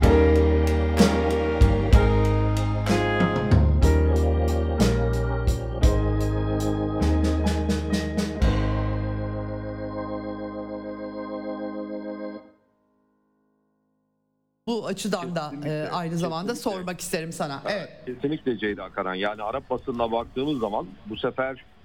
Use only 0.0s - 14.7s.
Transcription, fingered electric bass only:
0.03 1.57 D#2 loud
1.61 1.90 G1 medium
1.93 3.46 G#1 loud
3.51 3.80 D2 medium
3.83 4.75 D#2 medium
4.80 5.79 A#1 medium
5.83 6.97 G#1 medium
7.01 8.38 D#2 medium
8.41 12.37 G#1 medium

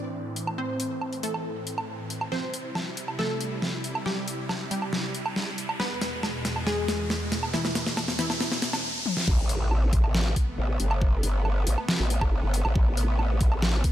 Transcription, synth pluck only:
0.00 0.50 D4 medium
0.00 0.50 D5 loud
0.58 1.15 C4 medium
0.58 1.15 C5 medium
1.23 2.23 A3 medium
1.23 2.23 A4 medium
2.32 2.70 C4 medium
2.32 2.70 C5 loud
3.19 3.97 A3 medium
3.19 3.97 A4 loud
4.06 4.63 G3 medium
4.06 4.63 G4 medium
4.71 5.71 G3 medium
4.71 5.71 G4 medium
5.80 6.18 B3 medium
5.80 6.18 B4 medium
6.67 7.45 G#3 medium
6.67 7.45 G#4 loud
7.54 8.10 E3 medium
7.54 8.10 E4 medium
8.19 8.84 E3 medium
8.19 8.84 E4 medium

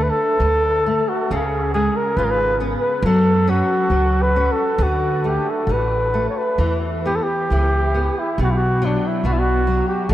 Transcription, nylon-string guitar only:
0.00 0.39 D3 medium
0.00 0.40 A3 medium
0.41 0.85 D3 medium
0.86 1.30 A3 soft
1.31 3.00 C#3 medium
1.74 2.16 G#3 soft
2.18 2.60 F4 medium
2.60 3.02 B3 medium
3.06 3.90 F#3 medium
3.47 3.90 C#4 medium
3.91 4.33 F#3 medium
4.36 4.78 C#4 medium
4.80 5.68 D3 medium
5.24 5.67 A3 soft
5.69 6.12 D3 medium
6.14 6.58 A3 soft
6.59 7.50 E3 medium
7.06 7.49 B3 soft
7.52 7.94 E3 medium
7.94 8.37 B3 soft
8.39 9.24 B2 medium
8.82 9.23 F#3 medium
9.25 9.66 B2 medium
9.67 10.09 F#3 soft

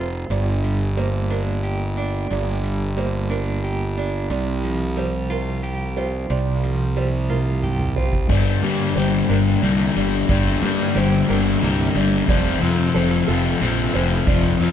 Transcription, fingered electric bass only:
0.00 0.27 F1 soft
0.30 2.26 G1 soft
2.31 4.27 G1 medium
4.30 6.26 C2 medium
6.30 8.26 C2 medium
8.30 8.55 G1 medium
8.63 8.89 G2 medium
8.96 9.22 G1 medium
9.29 9.55 G1 medium
9.63 9.89 C2 medium
9.96 10.22 G1 medium
10.29 10.55 G1 medium
10.63 10.88 G2 medium
10.96 11.22 G1 medium
11.29 11.55 G1 medium
11.63 11.88 C2 medium
11.96 12.21 G1 medium
12.28 12.54 F1 medium
12.62 12.88 F2 medium
12.95 13.21 F1 medium
13.28 13.54 F1 medium
13.61 13.87 A#1 medium
13.94 14.20 F1 medium
14.27 14.53 F1 medium
14.60 14.72 F2 medium

